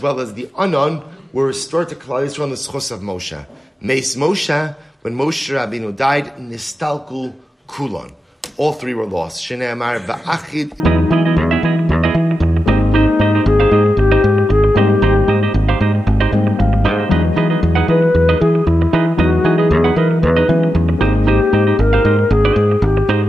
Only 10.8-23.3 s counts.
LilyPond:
<<
  \new Staff \with { instrumentName = "Alto flute" } { \time 4/4 \key aes \major \tempo 4 = 115 dis'4 r2. | ees'4 aes'4 g'4 aes'8 g'8~ | g'4 r2. | r4. b'4 gis'8 e'4 |
ges'8. gis'8. bes'8 b'4 r4 | g'4 bes'4 aes'4 g'4 | }
  \new Staff \with { instrumentName = "Clean electric guitar" } { \time 4/4 \key aes \major <b e' gis' dis''>16 r16 <b e' gis' dis''>16 <b e' gis' dis''>16 r16 <b e' gis' e''>16 <b e' gis' dis''>16 r8 <b e' gis' dis''>16 r4 <ees' g' c'' ees''>16 r16 | <ees' g' c'' ees''>16 r16 <ees' g' c'' ees''>16 <ees' g' c'' ees''>16 r16 <ees' g' c'' f''>16 <ees' g' c'' ees''>16 r8 <ees' g' c'' ees''>16 r4 <ees' g' c'' ees''>16 r16 | <ees' g' c'' ees''>16 r16 <ees' g' c'' ees''>16 <ees' g' c'' ees''>16 r16 <ees' g' c'' f''>16 <ees' g' c'' ees''>16 r8 <ees' g' c'' ees''>16 r4 <ees' g' c'' ees''>16 <ees' g' c'' ees''>16 | <dis' gis' b' dis''>16 r16 <dis' gis' b' dis''>16 <dis' gis' b' dis''>16 r16 <dis' gis' b' ges''>16 <dis' gis' b' dis''>16 r8 <dis' gis' b' dis''>16 r4 <dis' gis' b' dis''>16 r16 |
<dis' gis' b' dis''>16 r16 <dis' gis' b' dis''>16 <dis' gis' b' dis''>16 r16 <dis' gis' b' ges''>16 <dis' gis' b' dis''>16 r8 <dis' gis' b' dis''>16 r4 <ees' g' c'' ees''>16 r16 | <ees' g' c'' ees''>16 r16 <ees' g' c'' ees''>16 <ees' g' c'' ees''>16 r16 <ees' g' c'' f''>16 <ees' g' c'' ees''>16 r8 <ees' g' c'' ees''>8 r8. <ees' g' c'' ees''>16 r16 | }
  \new Staff \with { instrumentName = "Grand piano" } { \time 4/4 \key aes \major r1 | r1 | r2. f''8 ees''8 | r1 |
r1 | r1 | }
  \new Staff \with { instrumentName = "Grand piano" } { \time 4/4 \key aes \major <ges gis b dis'>2.~ <ges gis b dis'>8 <aes bes c' ees'>8~ | <aes bes c' ees'>2.~ <aes bes c' ees'>8 <g bes c' ees'>8~ | <g bes c' ees'>2~ <g bes c' ees'>8 <g bes c' ees'>4. | <ges gis b d' dis''>1 |
<ges gis b dis'>2~ <ges gis b dis'>8 <ges gis b des'>4 <aes bes c' ees'>8~ | <aes bes c' ees'>2.~ <aes bes c' ees'>8 r8 | }
  \new Staff \with { instrumentName = "Fingered electric bass" } { \clef bass \time 4/4 \key aes \major e,8 e8 e,8 e8 e,8 e8 e,8 aes,,8~ | aes,,8 aes,8 aes,,8 aes,8 aes,,8 aes,8 aes,,8 aes,8 | aes,,8 aes,8 aes,,8 aes,8 aes,,8 aes,8 aes,,8 aes,8 | e,8 e8 e,8 e8 e,8 e8 e,8 e8 |
e,8 e8 e,8 e8 e,8 e8 e,8 aes,,8~ | aes,,8 aes,8 aes,,8 aes,8 aes,,8 aes,8 aes,,8 aes,8 | }
>>